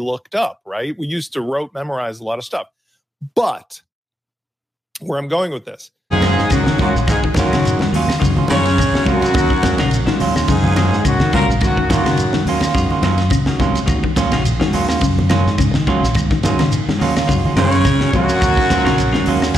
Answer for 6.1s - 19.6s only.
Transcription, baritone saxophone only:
6.10 6.49 G#2 medium
6.53 6.78 F#2 medium
6.81 6.93 F#2 medium
7.08 7.20 G#2 medium
7.37 7.89 F#2 medium
8.50 9.09 C#3 loud
9.07 10.20 F#2 medium
10.49 11.02 G#2 medium
11.07 11.32 F#2 medium
11.33 11.46 A#2 medium
11.61 11.88 F#2 medium
11.92 12.44 F#2 medium
17.57 18.10 C#3 loud
18.13 19.52 F#2 loud
19.54 19.58 G#2 medium

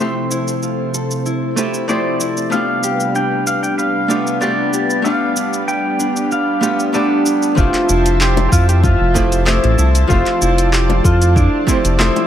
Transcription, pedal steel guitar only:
1.89 2.54 D5 medium
2.52 3.15 F5 medium
3.16 3.45 G5 medium
3.47 3.62 F5 medium
3.63 3.77 G5 medium
3.78 4.43 F5 medium
4.41 5.06 D5 medium
5.04 5.64 F5 medium
5.68 6.32 G5 medium
6.32 7.22 F5 medium
6.95 7.59 D4 medium
7.58 8.21 F4 loud
8.21 8.48 G4 loud
8.49 8.68 F4 loud
8.49 8.52 G4 medium
8.69 8.84 G4 medium
8.84 9.46 F4 loud
9.46 10.06 E4 loud
10.09 10.72 F4 loud
10.73 11.05 G4 loud
11.05 11.37 F4 loud
11.36 11.69 D4 loud
11.68 11.77 C4 loud
12.00 12.26 E4 loud

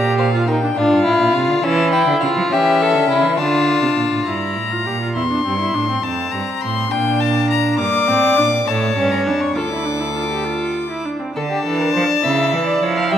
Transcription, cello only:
0.00 0.76 A#2 loud
0.76 0.92 A2 medium
0.91 1.05 G2 medium
1.06 1.12 A2 medium
1.20 1.33 A#2 medium
1.34 1.50 C3 medium
1.48 1.62 D3 medium
1.63 2.06 E3 medium
2.07 2.13 D3 medium
2.23 2.28 C#3 medium
2.37 2.42 F3 medium
2.51 2.96 E3 medium
2.95 3.08 D3 medium
3.08 3.25 C#3 medium
3.23 3.39 E3 medium
3.37 3.82 D3 medium
3.82 3.88 C3 medium
3.97 4.10 A#2 medium
4.11 4.25 A2 medium
4.26 4.58 G2 medium
4.56 4.87 A2 medium
4.86 5.17 A#2 medium
5.15 5.45 E2 medium
5.45 5.73 G2 medium
5.74 6.03 A2 medium
6.04 6.32 F2 medium
6.33 6.41 G2 medium
6.63 6.92 A2 medium
6.92 7.78 A#2 medium
7.79 7.87 G2 medium
8.08 8.16 A2 medium
8.38 8.67 A#2 medium
8.67 8.96 A2 medium
8.97 9.28 G2 medium
9.27 9.58 F2 medium
9.56 11.06 D2 medium
11.36 11.63 D3 medium
11.66 11.94 E3 medium
11.95 12.03 F3 medium
12.24 12.55 C#3 loud
12.53 12.82 E3 medium
12.82 13.13 F3 medium
13.12 13.18 G3 loud

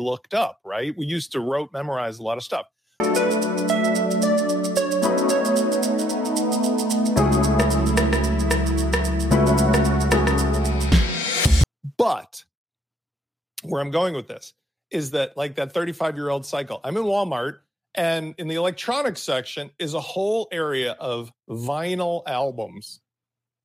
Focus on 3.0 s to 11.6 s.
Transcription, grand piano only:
3.00 4.98 A3 medium
3.00 4.98 D4 medium
3.00 4.99 E4 medium
3.00 5.02 F#4 medium
3.00 4.99 D5 medium
5.02 7.13 A3 medium
5.02 7.13 C#4 medium
5.02 7.13 D#4 medium
5.02 7.13 F#4 medium
5.02 7.14 B4 medium
7.16 9.27 A3 medium
7.16 9.27 C#4 medium
7.16 9.27 E4 medium
7.16 9.28 F#4 medium
7.16 9.28 G#4 medium
9.31 10.10 A3 medium
9.31 10.10 C#4 medium
9.31 10.10 E4 medium
9.31 10.10 F#4 medium
9.31 10.12 B4 medium
10.11 10.92 A3 medium
10.11 10.92 C#4 medium
10.11 10.92 E4 medium
10.11 10.92 F#4 medium
10.11 10.92 G#4 medium

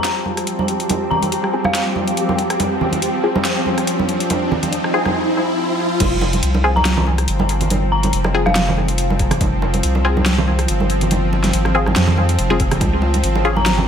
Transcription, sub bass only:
6.00 6.41 F1 medium
6.43 7.26 C2 loud
7.28 8.12 G1 medium
8.13 9.39 F1 loud
9.41 9.82 F1 loud
9.83 10.67 C2 loud
10.69 11.52 G1 medium
11.54 11.95 G#1 loud
11.96 12.37 F2 loud
12.39 12.80 F1 loud
12.81 13.22 C#2 medium
13.24 13.88 G#1 loud

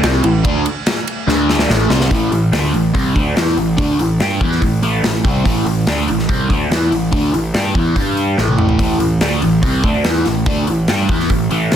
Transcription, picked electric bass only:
0.03 0.22 C2 medium
0.24 0.43 A1 medium
1.27 1.67 D2 medium
1.69 1.89 A1 medium
1.90 2.10 C2 medium
2.11 2.31 A1 medium
2.32 2.51 A1 medium
2.52 2.72 D2 medium
2.74 2.94 A1 medium
2.95 3.14 C2 medium
3.16 3.35 D2 medium
3.37 3.56 E2 medium
3.57 3.77 A1 medium
3.79 3.98 D2 medium
3.99 4.19 A1 medium
4.20 4.39 G2 medium
4.41 4.60 E2 medium
4.62 4.81 A1 medium
4.82 5.02 A1 medium
5.03 5.23 A1 medium
5.25 5.44 C2 medium
5.45 5.65 A1 medium
5.66 5.86 A1 medium
5.87 6.06 D2 medium
6.08 6.28 A1 medium
6.29 6.48 C2 medium
6.50 6.69 D2 medium
6.70 6.90 E2 medium
6.92 7.11 A1 medium
7.13 7.32 D2 medium
7.33 7.53 A1 medium
7.54 7.74 G2 medium
7.75 7.94 E2 medium
7.96 8.35 G2 medium
8.38 8.77 A1 medium
8.79 8.99 A1 medium
9.00 9.20 A1 medium
9.21 9.40 D2 medium
9.43 9.62 A1 medium
9.63 9.82 C2 medium
9.84 10.03 D2 medium
10.05 10.24 E2 medium
10.26 10.46 A1 medium
10.46 10.66 D2 medium
10.67 10.87 A1 medium
10.89 11.08 G2 medium
11.09 11.28 E2 medium
11.30 11.49 A1 medium
11.51 11.70 A1 medium
11.72 11.76 A1 medium

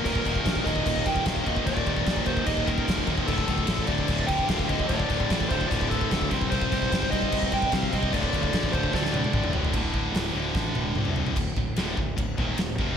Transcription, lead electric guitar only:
0.05 0.68 A#4 loud
0.64 1.07 D#5 loud
1.06 1.25 G5 loud
1.27 1.46 F5 loud
1.44 1.66 D#5 medium
1.66 2.26 D5 loud
2.26 2.46 C5 medium
2.46 2.68 D#5 loud
2.67 3.05 A#4 medium
3.27 3.90 A4 medium
3.86 4.29 D5 medium
4.27 4.47 G5 loud
4.48 4.70 F5 loud
4.68 4.88 D#5 loud
4.88 5.49 D5 loud
5.49 5.68 C5 medium
5.68 5.88 D5 loud
5.88 6.27 A4 loud
6.50 7.11 C5 loud
7.11 7.53 D#5 medium
7.54 7.73 G5 loud
7.73 7.92 F5 loud
7.93 8.12 D#5 medium
8.13 8.72 D5 loud
8.73 8.92 C5 medium
8.94 9.11 D5 medium
9.12 9.51 D5 medium

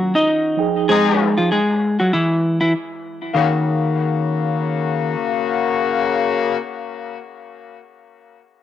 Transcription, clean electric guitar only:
0.00 0.13 F#3 medium
0.00 0.13 F#4 medium
0.15 0.85 D#4 medium
0.15 0.86 D#5 medium
0.89 1.35 G#3 medium
0.89 1.35 G#4 loud
1.37 1.50 F3 medium
1.37 1.49 F4 medium
1.52 1.97 G#3 medium
1.52 1.97 G#4 medium
1.99 2.11 F#3 medium
1.99 2.11 F#4 medium
2.13 2.59 E3 medium
2.13 2.58 E4 medium
2.61 2.73 E3 medium
2.61 2.72 E4 medium
3.35 5.14 D#3 medium

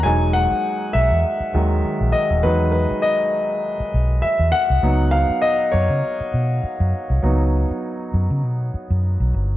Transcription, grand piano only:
0.03 0.90 F#3 medium
0.03 0.90 G#3 soft
0.03 0.91 D#4 medium
0.03 0.35 G#5 medium
0.33 0.90 F#5 loud
0.93 2.09 E5 loud
1.53 1.81 D#3 medium
1.53 1.81 F#3 soft
1.53 1.81 G#3 soft
2.12 2.44 D#5 medium
2.43 2.84 F#3 medium
2.43 2.85 G#3 soft
2.43 2.85 D#4 medium
2.43 2.70 B4 medium
2.72 3.04 B4 medium
3.02 4.26 D#5 medium
4.22 4.54 E5 medium
4.52 5.08 F#5 loud
4.83 5.69 F#3 soft
4.83 5.69 B3 soft
4.83 5.69 D#4 medium
5.11 5.40 F5 medium
5.42 5.73 D#5 medium
5.72 8.98 C#5 medium
7.22 7.63 F#3 medium
7.22 7.64 B3 soft
7.22 7.64 D#4 medium

